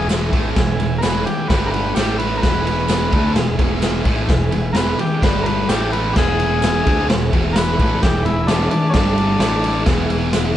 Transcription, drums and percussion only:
0.09 snare, ride, tambourine
0.33 kick, ride
0.56 kick, snare, ride
0.80 ride
1.03 snare, ride, tambourine
1.27 ride
1.50 kick, snare, ride
1.74 ride
1.96 snare, ride, tambourine
2.20 ride
2.43 kick, snare, ride
2.67 ride
2.88 snare, ride, tambourine
3.13 kick, ride
3.36 snare, ride
3.59 kick, ride
3.82 snare, ride, tambourine
4.05 kick, ride
4.29 kick, snare, ride
4.52 ride
4.75 snare, ride, tambourine
4.99 ride
5.22 kick, snare, ride
5.46 ride
5.69 snare, ride, tambourine
5.93 ride
6.16 kick, snare, crash
6.40 ride
6.62 snare, ride, tambourine
6.87 kick, ride
7.10 snare, ride
7.33 kick, ride
7.56 snare, ride, tambourine
7.79 kick, ride
8.03 kick, snare, ride
8.26 ride
8.48 snare, ride, tambourine
8.71 ride
8.94 kick, snare, ride
9.18 ride
9.40 snare, ride, tambourine
9.64 ride
9.86 kick, snare, ride
10.10 ride
10.33 snare, ride, tambourine

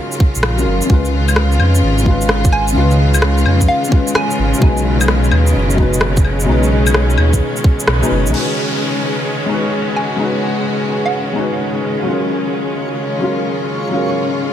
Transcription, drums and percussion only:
0.12 shaker
0.20 kick
0.35 shaker
0.43 cross-stick
0.58 shaker
0.82 shaker
0.90 kick
1.05 shaker
1.28 claves, shaker
1.36 cross-stick
1.52 shaker
1.60 claves
1.75 shaker
1.98 shaker
2.06 kick
2.21 shaker
2.29 cross-stick
2.44 kick, shaker
2.52 claves
2.68 shaker
2.91 shaker
3.14 claves, shaker
3.22 cross-stick
3.38 shaker
3.46 claves
3.61 kick, shaker
3.84 shaker
3.92 kick
4.08 shaker
4.15 cross-stick
4.31 shaker
4.54 shaker
4.62 kick
4.77 shaker
5.01 claves, shaker
5.08 cross-stick
5.24 shaker
5.32 claves
5.47 shaker
5.70 shaker
5.78 kick
5.93 shaker
6.01 cross-stick
6.17 kick, shaker
6.25 claves
6.40 shaker
6.63 shaker
6.87 claves, shaker
6.94 cross-stick
7.10 shaker
7.18 claves
7.33 kick, shaker
7.56 shaker
7.64 kick
7.80 shaker
7.88 cross-stick
8.03 shaker
8.26 shaker
8.34 crash

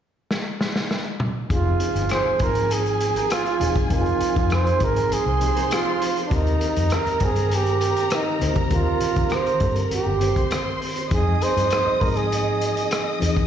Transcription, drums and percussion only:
0.31 snare
0.61 snare
0.76 snare
0.91 snare
1.20 mid tom
1.50 kick, closed hi-hat
1.80 closed hi-hat
1.96 closed hi-hat
2.09 cross-stick, closed hi-hat
2.39 kick, closed hi-hat
2.55 closed hi-hat
2.71 closed hi-hat
2.86 closed hi-hat
3.01 closed hi-hat
3.16 closed hi-hat
3.30 cross-stick, closed hi-hat
3.46 closed hi-hat
3.61 closed hi-hat
3.75 kick, closed hi-hat
3.90 kick, closed hi-hat
4.06 closed hi-hat
4.21 closed hi-hat
4.36 kick, closed hi-hat
4.50 cross-stick, closed hi-hat
4.67 closed hi-hat
4.80 kick, closed hi-hat
4.96 closed hi-hat
5.12 closed hi-hat
5.41 closed hi-hat
5.57 closed hi-hat
5.71 cross-stick, closed hi-hat
6.02 closed hi-hat
6.16 closed hi-hat
6.31 kick, closed hi-hat
6.47 closed hi-hat
6.61 closed hi-hat
6.76 closed hi-hat
6.90 cross-stick, closed hi-hat
7.07 closed hi-hat
7.20 kick, closed hi-hat
7.36 closed hi-hat
7.51 closed hi-hat
7.66 closed hi-hat
7.81 closed hi-hat
7.96 closed hi-hat
8.10 cross-stick, closed hi-hat
8.41 closed hi-hat
8.55 kick, closed hi-hat
8.71 kick, closed hi-hat
9.00 closed hi-hat
9.16 kick, closed hi-hat
9.30 cross-stick, closed hi-hat
9.46 closed hi-hat
9.60 kick, closed hi-hat
9.76 closed hi-hat
9.91 closed hi-hat
10.21 closed hi-hat
10.36 kick, closed hi-hat
10.51 cross-stick, closed hi-hat
10.82 open hi-hat
10.96 closed hi-hat
11.11 kick, closed hi-hat
11.42 closed hi-hat
11.57 closed hi-hat
11.70 cross-stick, closed hi-hat
12.01 kick, open hi-hat
12.17 closed hi-hat
12.32 closed hi-hat
12.61 closed hi-hat
12.77 closed hi-hat
12.91 cross-stick, closed hi-hat
13.22 closed hi-hat
13.36 kick, closed hi-hat

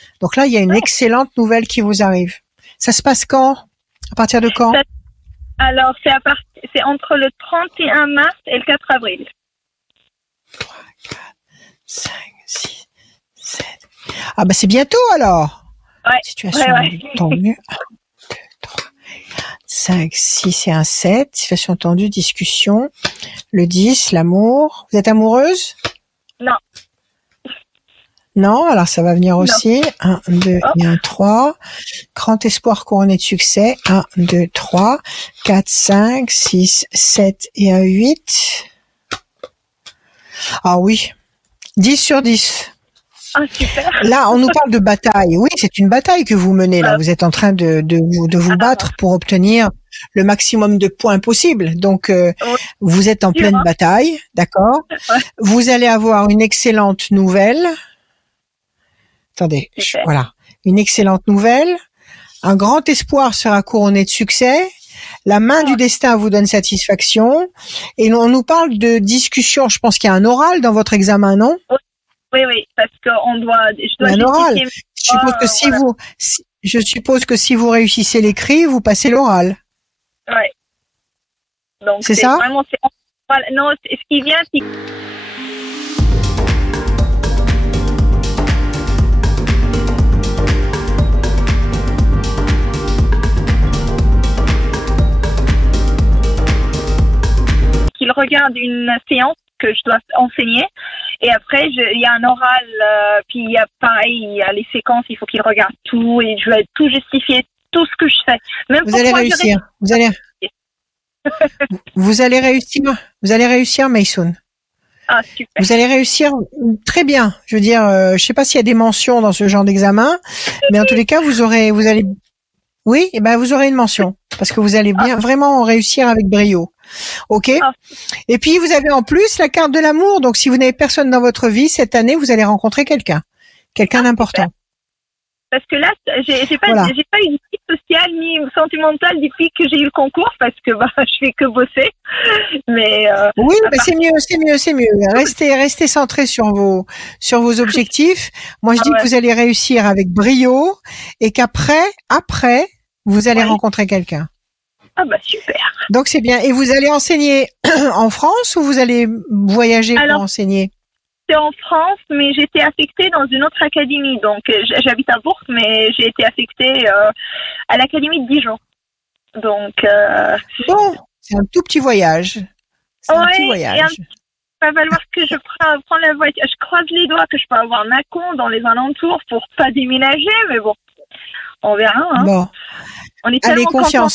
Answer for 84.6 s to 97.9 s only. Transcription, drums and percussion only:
84.74 closed hi-hat
84.88 closed hi-hat
85.98 kick, closed hi-hat, cabasa
86.12 djembe tone, low conga, cabasa
86.23 open hi-hat, cabasa
86.37 closed hi-hat, muted conga, djembe slap, djembe tone, high conga, cabasa
86.48 kick, clap, closed hi-hat, cabasa
86.63 djembe tone, cabasa
86.73 cross-stick, open hi-hat, muted conga, high conga, cabasa
86.87 closed hi-hat, djembe tone, cabasa
86.98 kick, closed hi-hat, high conga, cabasa
87.12 muted conga, djembe tone, cabasa
87.23 cross-stick, open hi-hat, low conga, cabasa
87.37 closed hi-hat, djembe slap, djembe tone, high conga, cabasa
87.48 kick, clap, closed hi-hat, muted conga, cabasa
87.63 djembe tone, cabasa
87.73 open hi-hat, low conga, cabasa
87.88 closed hi-hat, muted conga, djembe tone, cabasa
87.98 kick, closed hi-hat, cabasa
88.12 djembe tone, low conga, cabasa
88.23 open hi-hat, cabasa
88.37 closed hi-hat, muted conga, djembe slap, high conga, djembe tone, cabasa
88.48 kick, clap, closed hi-hat, cabasa
88.63 djembe tone, cabasa
88.73 open hi-hat, high conga, cabasa
88.87 open hi-hat, djembe tone, cabasa
88.98 kick, closed hi-hat, cabasa
89.12 muted conga, djembe tone, cabasa
89.23 kick, cross-stick, open hi-hat, djembe slap, cabasa
89.37 closed hi-hat, djembe tone, low conga, cabasa
89.48 kick, clap, closed hi-hat, muted conga, cabasa
89.63 high conga, djembe tone, cabasa
89.73 open hi-hat, high conga, low conga, cabasa
89.87 closed hi-hat, djembe slap, muted conga, djembe tone, cabasa
89.98 kick, closed hi-hat, cabasa
90.12 djembe tone, low conga, cabasa
90.23 open hi-hat, cabasa
90.37 closed hi-hat, muted conga, djembe slap, high conga, djembe tone, cabasa
90.48 kick, clap, closed hi-hat, cabasa
90.62 djembe tone, cabasa
90.73 cross-stick, open hi-hat, muted conga, high conga, cabasa
90.88 closed hi-hat, djembe tone, cabasa
90.98 kick, closed hi-hat, high conga, cabasa
91.12 muted conga, djembe tone, cabasa
91.24 cross-stick, open hi-hat, low conga, cabasa
91.38 closed hi-hat, djembe slap, djembe tone, high conga, cabasa
91.48 kick, clap, closed hi-hat, muted conga, cabasa
91.63 djembe tone, cabasa
91.72 open hi-hat, low conga, cabasa
91.87 closed hi-hat, muted conga, djembe tone, cabasa
91.98 kick, closed hi-hat, cabasa
92.12 djembe tone, low conga, cabasa
92.23 open hi-hat, cabasa
92.37 closed hi-hat, muted conga, djembe slap, djembe tone, high conga, cabasa
92.48 kick, clap, closed hi-hat, cabasa
92.62 djembe tone, cabasa
92.73 open hi-hat, high conga, cabasa
92.88 open hi-hat, djembe tone, cabasa
92.98 kick, closed hi-hat, cabasa
93.12 cross-stick, muted conga, djembe tone, cabasa
93.23 kick, cross-stick, open hi-hat, djembe slap, cabasa
93.37 closed hi-hat, djembe tone, low conga, cabasa
93.48 kick, clap, closed hi-hat, cabasa
93.62 high conga, djembe tone, cabasa
93.73 open hi-hat, high conga, low conga, cabasa
93.87 closed hi-hat, djembe slap, muted conga, djembe tone, cabasa
93.98 kick, closed hi-hat, cabasa
94.12 djembe tone, low conga, cabasa
94.23 open hi-hat, cabasa
94.37 closed hi-hat, djembe slap, muted conga, djembe tone, high conga, cabasa
94.48 kick, clap, closed hi-hat, cabasa
94.63 djembe tone, cabasa
94.73 cross-stick, open hi-hat, muted conga, high conga, cabasa
94.87 closed hi-hat, djembe tone, cabasa
94.98 kick, closed hi-hat, high conga, cabasa
95.12 muted conga, djembe tone, cabasa
95.23 cross-stick, open hi-hat, low conga, cabasa
95.37 closed hi-hat, djembe slap, high conga, djembe tone, cabasa
95.48 kick, clap, closed hi-hat, muted conga, cabasa
95.62 djembe tone, cabasa
95.73 open hi-hat, low conga, cabasa
95.88 closed hi-hat, muted conga, djembe tone, cabasa
95.98 kick, closed hi-hat, cabasa
96.12 djembe tone, low conga, cabasa
96.23 open hi-hat, cabasa
96.37 closed hi-hat, djembe slap, muted conga, high conga, djembe tone, cabasa
96.48 kick, clap, closed hi-hat, cabasa
96.62 djembe tone, cabasa
96.73 open hi-hat, high conga, cabasa
96.87 open hi-hat, djembe tone, cabasa
96.98 kick, closed hi-hat, cabasa
97.13 muted conga, djembe tone, cabasa
97.23 kick, cross-stick, open hi-hat, djembe slap, cabasa
97.37 closed hi-hat, djembe tone, low conga, cabasa
97.48 kick, clap, closed hi-hat, muted conga, cabasa
97.62 djembe tone, high conga, cabasa
97.73 open hi-hat, high conga, low conga, cabasa

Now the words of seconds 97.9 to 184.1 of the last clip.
qu'il regarde une séance que je dois enseigner et après il y a un oral euh, puis il y a pareil il y a les séquences il faut qu'il regarde tout et je vais tout justifier tout ce que je fais même Vous allez réussir. Vous allez, vous allez réussir. Vous allez réussir, Mason. ah super Vous allez réussir très bien. Je veux dire, euh, je sais pas s'il y a des mentions dans ce genre d'examen, mais en tous les cas, vous aurez, vous allez, oui, et ben vous aurez une mention parce que vous allez bien vraiment réussir avec brio. Ok? Ah. Et puis vous avez en plus la carte de l'amour. Donc si vous n'avez personne dans votre vie cette année, vous allez rencontrer quelqu'un, quelqu'un d'important. Parce que là j'ai j'ai pas Voilà. j'ai pas eu de vie sociale ni sentimentale depuis que j'ai eu le concours parce que bah je fais que bosser mais euh, Oui, mais c'est mieux, c'est mieux, c'est mieux. Restez, restez centré sur vos, sur vos objectifs. Moi, je Ah dis ouais. que vous allez réussir avec brio et qu'après, après, vous allez Ouais. rencontrer quelqu'un. ah bah super Donc c'est bien. Et vous allez enseigner en France ou vous allez voyager Alors, pour enseigner? J'étais en France, mais j'étais affectée dans une autre académie. Donc, euh, j'habite à Bourg, mais j'ai été affectée euh, à l'académie de Dijon. Donc, euh, Bon, c'est un tout petit voyage. C'est un petit et voyage. un- va falloir que je prenne, prenne la voiture. Je croise les doigts que je peux avoir Mâcon dans les alentours pour pas déménager, mais bon, on verra. Hein. Bon, On est allez, confiance,